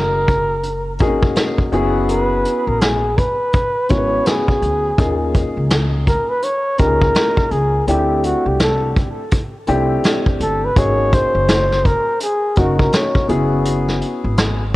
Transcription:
Already playing: upright bass F#1, upright piano A#3 C#4 D#4 F#4 G#4, flugelhorn A#4
0.28 kick, closed hi-hat
0.63 closed hi-hat
0.99 upright bass G#1, upright piano A#3 C4 D#4 F#4 G#4, kick, closed hi-hat
1.07 upright piano C#4
1.23 kick
1.36 snare, closed hi-hat
1.58 kick
1.72 upright bass F#1, upright piano B3 C#4 E4 F#4 G#4, closed hi-hat
2.08 flugelhorn B4, closed hi-hat
2.45 closed hi-hat
2.67 upright bass A#1, flugelhorn A#4
2.81 flugelhorn G#4, snare, closed hi-hat
3.18 flugelhorn B4, kick, closed hi-hat
3.53 kick, closed hi-hat
3.89 upright bass G#1, upright piano B3 C#4 E4 F#4 A#4, flugelhorn C#5, kick, closed hi-hat
3.97 upright piano B4
4.26 flugelhorn G#4, snare, closed hi-hat
4.48 kick
4.62 upright bass D2, closed hi-hat
4.98 upright bass D#2, upright piano A#3 C#4 D#4 F4 G#4, kick, closed hi-hat
5.34 kick, closed hi-hat
5.57 upright bass C#2
5.70 snare, closed hi-hat
6.07 flugelhorn A#4, kick, closed hi-hat
6.30 flugelhorn B4
6.42 flugelhorn C#5, closed hi-hat
6.78 upright bass C#2, upright piano A#3 C#4 D#4 F4 G4, flugelhorn A#4, kick, closed hi-hat
6.87 upright piano G#4
7.02 kick
7.15 snare, closed hi-hat
7.37 kick
7.51 upright bass C#2, flugelhorn G#4, closed hi-hat
7.87 upright bass D2, upright piano A3 C4 D4 E4 G4, flugelhorn G4, closed hi-hat
8.24 flugelhorn F#4, closed hi-hat
8.46 upright bass C2, flugelhorn G4
8.59 flugelhorn A4, snare, closed hi-hat
8.96 kick, closed hi-hat
9.31 kick, closed hi-hat
9.67 upright bass C2, upright piano A3 C4 D4 E4 G4, closed hi-hat
10.04 snare, closed hi-hat
10.26 kick
10.40 upright bass G1, flugelhorn A4, closed hi-hat
10.65 flugelhorn B4
10.76 upright bass G#1, upright piano A#3 C#4 D#4 F#4 G#4, flugelhorn C#5, kick, closed hi-hat
11.12 flugelhorn C5, kick, closed hi-hat
11.35 upright bass F#1
11.48 snare, closed hi-hat
11.72 snare
11.85 flugelhorn A#4, kick, closed hi-hat
12.20 flugelhorn G#4, closed hi-hat
12.56 upright bass F#1, upright piano A#3 C#4 D#4 F#4 A#4, flugelhorn F#4, kick, closed hi-hat
12.80 flugelhorn A#4, kick
12.93 flugelhorn C#5, snare, closed hi-hat
13.15 kick
13.28 upright bass F#1, upright piano B3 C#4 E4 F#4 G#4, closed hi-hat
13.65 closed hi-hat
13.88 snare
14.01 closed hi-hat
14.24 upright bass G#1
14.37 snare, closed hi-hat

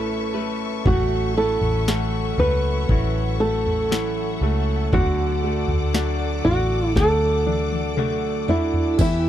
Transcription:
Already playing: fingered electric bass A1, grand piano A3, clean electric guitar A3 C#4 E4 B4, nylon-string guitar E4, string section B4 E5 A5 C#6
0.34 grand piano A3, clean electric guitar C#4 E4 B4
0.86 fingered electric bass A1, clean electric guitar A2 E3 F#3 A3 C#4 F#4, grand piano A3, nylon-string guitar F#4, string section A4 F#5, kick, floor tom
1.37 clean electric guitar F#3 A3 C#4 F#4, grand piano E4, nylon-string guitar A4
1.61 fingered electric bass A1, floor tom
1.88 clean electric guitar A2 E3 F#3 A3 C#4 F#4, grand piano A3, snare
2.38 fingered electric bass C#2, clean electric guitar F#3 A3 C#4 F#4, nylon-string guitar B4, floor tom
2.89 fingered electric bass A1, clean electric guitar F#3 A3 C#4 F#4, grand piano E4, kick, floor tom
3.40 grand piano A3, nylon-string guitar A4
3.66 floor tom
3.91 clean electric guitar A2 E3 F#3 A3 C#4 F#4, grand piano E4, snare
4.41 fingered electric bass C#2, clean electric guitar F#3 A3 C#4 F#4, grand piano A3
4.93 fingered electric bass D2, clean electric guitar D3 F#3 A3 D4 F#4, grand piano D3, nylon-string guitar F#4, string section D5 D6, kick, floor tom
5.43 grand piano A3, clean electric guitar A3 D4 F#4
5.68 fingered electric bass D2, floor tom
5.94 clean electric guitar D3 F#3 A3 D4 F#4, grand piano D4, snare
6.45 fingered electric bass A1, clean electric guitar A3 D4 F#4, nylon-string guitar F#4, floor tom
6.96 fingered electric bass D2, clean electric guitar F#3 A3 D4 F#4, grand piano A3, nylon-string guitar A4, kick, snare
7.47 grand piano D4, high tom
7.72 high tom
7.97 clean electric guitar D3 F#3 A3 D4 F#4, grand piano A3, mid tom
8.01 nylon-string guitar G4
8.48 clean electric guitar A3 D4 F#4, grand piano D4, nylon-string guitar E4, floor tom
8.74 floor tom
8.98 fingered electric bass E2, grand piano E3, clean electric guitar E3 B3 E4 G4, nylon-string guitar E4, string section B4 E5 G5 E6, kick, floor tom, crash, tambourine

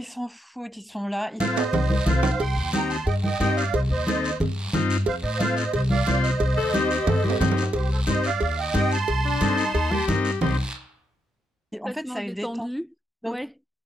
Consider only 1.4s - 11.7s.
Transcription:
Already playing: upright bass A2
1.40 transistor combo organ C4 F4 A4, accordion C5 F5, cowbell, high conga, short guiro
1.56 accordion C5 D#5, high timbale, short guiro
1.73 upright bass C2, cowbell, low conga, low timbale, long guiro
1.90 high conga
2.06 upright bass C2, transistor combo organ C4 F4 A4, accordion C5 F5, cowbell, high conga, low conga, short guiro
2.23 low timbale, short guiro
2.39 upright bass C2, accordion G5 C6, cowbell, long guiro
2.56 upright bass D#2
2.73 transistor combo organ C4 D#4 G4, accordion G5 A#5, cowbell, high conga, short guiro
2.89 accordion A5 C6, short guiro
3.06 upright bass G2, accordion D#5 G5, cowbell, long guiro
3.23 accordion D#5 G5, high conga
3.40 upright bass G2, transistor combo organ C4 D#4 G4, accordion D#5 G5, cowbell, high conga, short guiro
3.56 accordion D5 F5, short guiro
3.73 upright bass C2, accordion C5 D#5, cowbell, long guiro
3.90 upright bass D#2, accordion C5 D#5
4.07 transistor combo organ C4 D#4 A4, cowbell, high conga, short guiro
4.24 short guiro
4.40 upright bass G2, cowbell, low conga, long guiro
4.73 upright bass G2, transistor combo organ C4 D#4 F4, cowbell, high conga, low conga, short guiro
4.90 short guiro
5.06 upright bass F2, accordion C5 F5, cowbell, long guiro
5.23 upright bass A2, accordion C5 D#5
5.39 transistor combo organ C4 F4 A4, accordion C5 F5, cowbell, high conga, short guiro
5.56 accordion C5 D#5, short guiro
5.73 upright bass C2, accordion C5 D#5, cowbell, long guiro
5.90 accordion D5 F5, high conga
6.07 upright bass C2, transistor combo organ C4 F4 C5, cowbell, high conga, short guiro
6.23 accordion C5 D#5, short guiro
6.40 upright bass C2, cowbell, long guiro
6.57 tenor saxophone A4
6.74 transistor combo organ C4 D#4 G4, tenor saxophone G4, cowbell, high conga, short guiro
6.91 tenor saxophone G4, short guiro
7.07 upright bass G2, tenor saxophone A4, cowbell, low conga, high timbale, long guiro
7.24 tenor saxophone G4, high conga
7.30 high timbale
7.40 upright bass G2, transistor combo organ C4 D#4 G4, cowbell, high conga, low conga, low timbale, short guiro
7.52 low timbale
7.57 short guiro
7.63 low timbale
7.73 upright bass C2, accordion G4 C5, cowbell, long guiro
7.92 accordion A4 C5
8.07 upright bass G2, transistor combo organ C4 D#4 G4, accordion C5 D#5, cowbell, high conga, short guiro
8.24 accordion D5 F5, short guiro
8.41 upright bass D#2, cowbell, long guiro
8.59 accordion D#5 G5
8.74 upright bass G2, transistor combo organ C4 D#4 G4, accordion D#5 G5, cowbell, high conga, short guiro
8.91 accordion A5 C6, short guiro
9.08 upright bass C2, cowbell, long guiro
9.25 tenor saxophone D4
9.41 upright bass G2, transistor combo organ C4 D#4 A4, cowbell, high conga, short guiro
9.57 tenor saxophone D#4, short guiro
9.74 upright bass D#2, tenor saxophone D#4, cowbell, long guiro
9.91 tenor saxophone G4, high conga
10.08 upright bass G2, transistor combo organ C4 D#4 A#4, cowbell, high conga, low conga, short guiro
10.25 short guiro
10.41 upright bass C2, transistor combo organ C4 D#4 G4, tenor saxophone G4, accordion C6, low conga, low timbale, long guiro

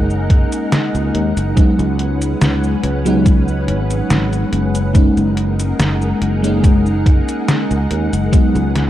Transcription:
Already playing: fretless electric bass F#1, fm electric piano G#3 A#3 C#4 D#4, string machine D#4 G#4 A#4 F#5
0.10 cabasa
0.30 kick, closed hi-hat
0.52 closed hi-hat, cabasa
0.72 snare, closed hi-hat, cabasa
0.95 fretless electric bass C#2, closed hi-hat, cabasa
1.14 fretless electric bass D#2, closed hi-hat
1.37 fretless electric bass F#1, closed hi-hat, cabasa
1.55 fm electric piano F#3 G#3 B3 D#4, string machine C#4 B4, kick, closed hi-hat, cabasa
1.79 fretless electric bass C#2, closed hi-hat, cabasa
1.99 closed hi-hat
2.22 closed hi-hat, cabasa
2.41 fretless electric bass C#2, snare, closed hi-hat, cabasa
2.64 cabasa
2.83 fretless electric bass C#2, closed hi-hat
3.05 fm electric piano F#3 G#3 B3 D#4, closed hi-hat, cabasa
3.26 kick, closed hi-hat, cabasa
3.48 cabasa
3.68 fretless electric bass G#1, closed hi-hat
3.91 closed hi-hat, cabasa
4.10 fretless electric bass G#1, snare, closed hi-hat, cabasa
4.33 closed hi-hat, cabasa
4.53 fretless electric bass F#1, closed hi-hat
4.75 closed hi-hat, cabasa
4.93 fm electric piano G#3 A#3 C#4 D#4, string machine D#4 G#4 A#4 F#5, kick, closed hi-hat, cabasa
5.17 fretless electric bass F#1, closed hi-hat, cabasa
5.37 closed hi-hat
5.60 closed hi-hat, cabasa
5.79 fretless electric bass F#1, snare, closed hi-hat, cabasa
6.02 cabasa
6.21 fretless electric bass F#1, closed hi-hat
6.42 fm electric piano G#3 A#3 C#4 D#4, closed hi-hat, cabasa
6.64 kick, closed hi-hat, cabasa
6.86 cabasa
7.06 kick, closed hi-hat
7.29 closed hi-hat, cabasa
7.48 snare, closed hi-hat, cabasa
7.71 fretless electric bass C#2, closed hi-hat, cabasa
7.91 fretless electric bass D#2, closed hi-hat
8.13 fretless electric bass F#1, closed hi-hat, cabasa
8.31 fm electric piano F#3 G#3 B3 D#4, string machine C#4 G#4 B4, kick, closed hi-hat, cabasa
8.55 fretless electric bass C#2, closed hi-hat, cabasa
8.76 snare, closed hi-hat

